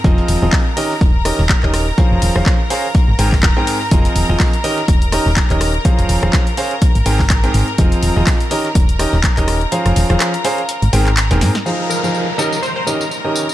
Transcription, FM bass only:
X:1
M:4/4
L:1/16
Q:"Swing 16ths" 1/4=124
K:Ebmix
V:1 name="FM bass" clef=bass
F,,, z E,,, E,,, z4 E,,,2 z E,,, z E,,,2 z | z F,,, E,,, E,,, z4 z A,,, A,,,2 E,,, z3 | F,,, z E,,, E,,, z4 E,,,2 z E,,, z E,,,2 z | z F,,, E,,, E,,, z4 z A,,, A,,,3 z A,,, z |
F,,, z E,,, E,,, z4 E,,,2 z E,,, z E,,,2 z | z F,,, E,,, E,,, z4 z A,,, A,,,3 E,,, A,, z | z16 |]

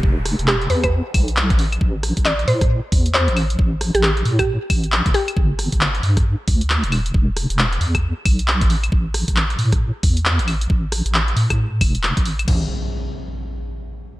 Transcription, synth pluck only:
X:1
M:4/4
L:1/16
Q:"Swing 16ths" 1/4=135
K:Am
V:1 name="Synth pluck"
z4 G z B B z8 | z4 d z c z4 z c z3 | z3 G G z2 G z6 G2 | z16 |
z16 | z16 | z16 | z16 |]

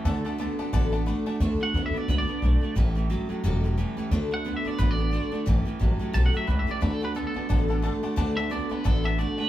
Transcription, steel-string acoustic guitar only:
X:1
M:4/4
L:1/8
Q:"Swing" 1/4=177
K:D
V:1 name="Steel-string acoustic guitar"
[D,A,DFA] [DFA] [A,DFA] [DFA] [D,A,DFA] [DFA] [A,DFA] [DFA] | [D,A,DFA] [FA] [A,DFA] [DFA] [D,A,DFA] [DFA] [A,DFA] [DFA] | [A,,E,G,CGA] [G,CGA] [G,CGA] [G,CGA] [A,,E,G,CGA] [G,CGA] [G,CGA] [G,CGA] | [D,A,DFA] [DFA] [A,DFA] [DFA] [D,A,DFA] [DFA] [A,DFA] [DFA] |
[A,,E,G,CGA] [G,CGA] [G,CGA] [G,CGA] [A,,E,G,CGA] [G,CGA] [G,CGA] [G,CGA] | [D,A,DFA] [DFA] [A,DFA] [DFA] [D,A,DFA] [DFA] [A,DFA] [DFA] | [D,A,DFA] [DFA] [A,DFA] [DFA] [D,A,DFA] [DFA] [A,DFA] [DFA] |]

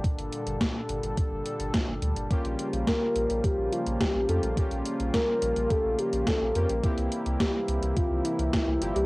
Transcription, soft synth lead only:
X:1
M:4/4
L:1/16
Q:1/4=106
K:Bblyd
V:1 name="Soft synth lead"
z16 | z4 B4 G2 F2 G2 A2 | z4 B4 A2 G2 A2 B2 | z4 G4 F2 E4 F G |]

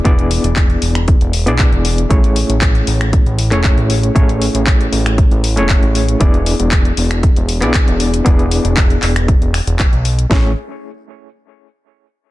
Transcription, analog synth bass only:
X:1
M:4/4
L:1/16
Q:1/4=117
K:A
V:1 name="Analog synth bass" clef=bass
E,,,3 E,,,3 E,,,3 E,,,2 B,,, z E,,,3 | A,,,3 A,,,3 A,,,3 A,,,2 E,,, z A,,,3 | A,,,3 A,,,3 A,,,3 A,,,2 E,,, z A,,,3 | E,,,3 E,,,3 E,,,3 E,,,2 B,,, z E,,,3 |
E,,,3 E,,,3 E,,,3 E,,, z E,,, z B,,,3 | A,,,2 z12 z2 |]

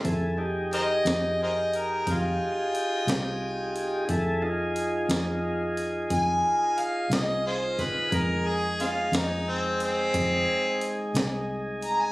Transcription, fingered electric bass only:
X:1
M:12/8
L:1/8
Q:3/8=59
K:Fm
V:1 name="Fingered electric bass" clef=bass
F,,3 F,,3 F,, z2 C,,3 | F,,3 F,,3 F,, z2 C,,3 | F,,3 F,,3 F,, z2 C,,3 |]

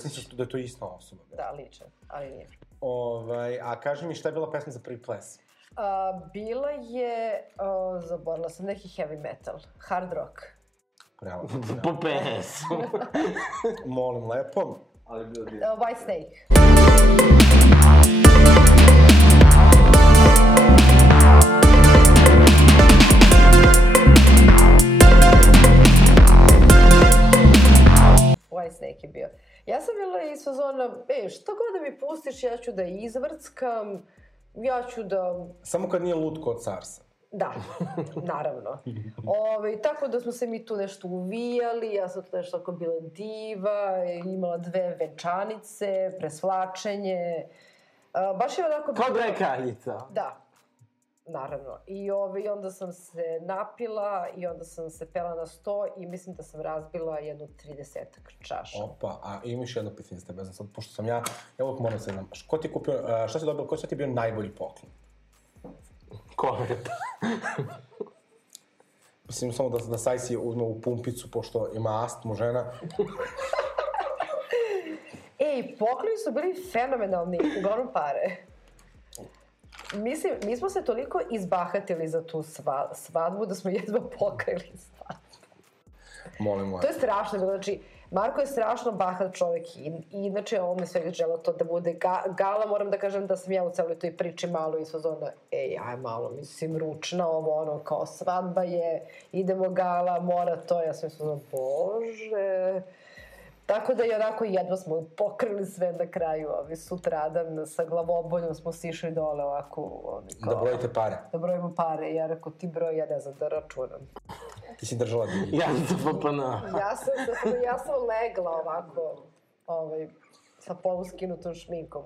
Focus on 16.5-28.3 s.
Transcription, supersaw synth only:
X:1
M:4/4
L:1/16
Q:1/4=142
K:Ddor
V:1 name="Supersaw synth"
[DAd]2 [DAd]2 z12 | [DAd]2 [DAd]2 z12 | [DAd]2 [DAd]2 z12 | [DAd]2 [DAd]2 z6 z [DAd] z4 |
[Fcf]2 [Fcf]2 z12 | [Fcf]2 [Fcf]2 z12 | [Fcf]2 [Fcf]2 z12 |]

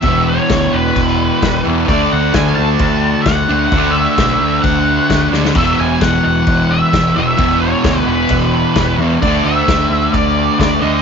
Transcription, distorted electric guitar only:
X:1
M:4/4
L:1/8
Q:1/4=131
K:Dlyd
V:1 name="Distorted electric guitar" clef=bass
[E,,B,,E,]6- [E,,B,,E,] [E,,B,,E,] | [D,A,D]6- [D,A,D] [D,A,D] | [D,A,D]6- [D,A,D] [D,A,D] | [E,,B,,E,]6- [E,,B,,E,] [E,,B,,E,] |
[E,,B,,E,]6- [E,,B,,E,] [E,,B,,E,] | [D,A,D]6- [D,A,D] [D,A,D] |]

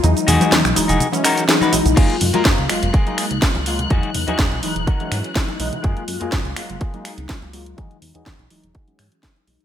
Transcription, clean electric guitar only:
X:1
M:4/4
L:1/16
Q:"Swing 16ths" 1/4=124
K:F#
V:1 name="Clean electric guitar"
z2 [DFG]2 z3 [DFG] z2 [DFA]2 z [DFB] z2 | [A,EG]2 z [A,EA]3 z2 [A,EG]2 z6 | [DFG]2 z [DFG]3 z2 [DFA]2 z6 | [A,EG]2 z [A,EG]3 z2 [A,EG]2 z6 |
[DFG]2 z [DFG]3 z2 [DFG]2 z6 |]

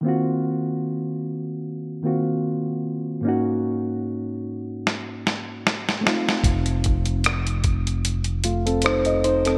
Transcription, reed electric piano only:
X:1
M:4/4
L:1/16
Q:"Swing 16ths" 1/4=75
K:Ebdor
V:1 name="Reed electric piano"
[E,B,CFG]8- [E,B,CFG]2 [E,B,CFG]6 | [A,,B,DEG]12- [A,,B,DEG]2 [=A,CEF]2- | [=A,CEF]8- [A,CEF]2 [A,F] [C=A] [Ec] e [Ec] [CA] |]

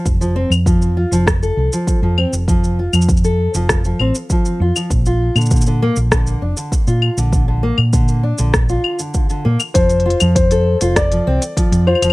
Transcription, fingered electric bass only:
X:1
M:4/4
L:1/16
Q:1/4=99
K:F
V:1 name="Fingered electric bass" clef=bass
F,,,3 F,,4 F,,,3 C,, z2 F,, z F,,,- | F,,,3 F,,4 F,,,3 A,,, z3 F,, z | B,,,3 B,,4 B,,,3 F,,, z2 B,, z B,,,- | B,,,3 B,,4 B,,,3 z4 B,, z |
F,,,3 F,,4 F,,,3 C,, z2 F,, z F,,, |]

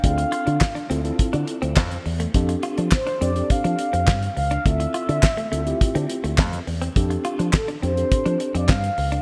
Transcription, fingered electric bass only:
X:1
M:4/4
L:1/16
Q:1/4=104
K:F
V:1 name="Fingered electric bass" clef=bass
D,,2 z D, z2 D,,2 z D, z D,, F,,2 E,,2 | F,,2 z F, z2 F,,2 z F, z F,, G,,2 _D,,2 | D,,2 z D, z2 D,,2 z D, z D,, F,,2 E,,2 | F,,2 z F, z2 F,,2 z F, z F,, G,,2 _D,,2 |]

